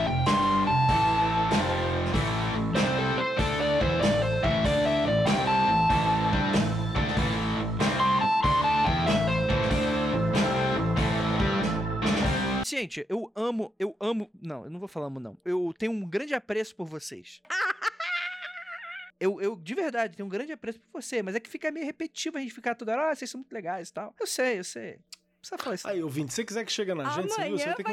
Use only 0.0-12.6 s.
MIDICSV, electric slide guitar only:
0, 0, Header, 1, 2, 480
1, 0, Start_track
1, 0, Key_signature, 0, "minor"
1, 0, Tempo, 626305
1, 1642, Time_signature, 4, 2, 24, 8
1, 4527, Tempo, 632911
1, 9630, End_track
2, 0, Start_track
2, 0, Title_t, "Electric slide guitar"
2, 0, Program_c, 0, 29
2, 49, Note_on_c, 0, 79, 88
2, 202, Note_on_c, 0, 84, 80
2, 203, Note_off_c, 0, 79, 0
2, 512, Note_off_c, 0, 84, 0
2, 515, Note_on_c, 0, 81, 102
2, 1448, Note_off_c, 0, 81, 0
2, 2108, Note_on_c, 0, 72, 90
2, 2270, Note_off_c, 0, 72, 0
2, 2287, Note_on_c, 0, 69, 78
2, 2437, Note_on_c, 0, 72, 92
2, 2439, Note_off_c, 0, 69, 0
2, 2594, Note_off_c, 0, 72, 0
2, 2598, Note_on_c, 0, 69, 96
2, 2755, Note_off_c, 0, 69, 0
2, 2759, Note_on_c, 0, 74, 89
2, 2915, Note_off_c, 0, 74, 0
2, 2922, Note_on_c, 0, 72, 93
2, 3063, Note_on_c, 0, 74, 85
2, 3077, Note_off_c, 0, 72, 0
2, 3227, Note_off_c, 0, 74, 0
2, 3233, Note_on_c, 0, 72, 84
2, 3392, Note_off_c, 0, 72, 0
2, 3398, Note_on_c, 0, 76, 83
2, 3555, Note_off_c, 0, 76, 0
2, 3563, Note_on_c, 0, 74, 78
2, 3718, Note_off_c, 0, 74, 0
2, 3720, Note_on_c, 0, 76, 92
2, 3877, Note_off_c, 0, 76, 0
2, 3891, Note_on_c, 0, 74, 85
2, 4028, Note_on_c, 0, 79, 77
2, 4043, Note_off_c, 0, 74, 0
2, 4191, Note_off_c, 0, 79, 0
2, 4194, Note_on_c, 0, 81, 97
2, 5606, Note_off_c, 0, 81, 0
2, 6113, Note_on_c, 0, 84, 107
2, 6271, Note_off_c, 0, 84, 0
2, 6274, Note_on_c, 0, 81, 100
2, 6433, Note_off_c, 0, 81, 0
2, 6442, Note_on_c, 0, 84, 99
2, 6596, Note_off_c, 0, 84, 0
2, 6601, Note_on_c, 0, 81, 96
2, 6755, Note_on_c, 0, 79, 85
2, 6756, Note_off_c, 0, 81, 0
2, 6913, Note_off_c, 0, 79, 0
2, 6920, Note_on_c, 0, 76, 96
2, 7076, Note_off_c, 0, 76, 0
2, 7080, Note_on_c, 0, 72, 100
2, 8493, Note_off_c, 0, 72, 0
2, 9630, End_track
0, 0, End_of_file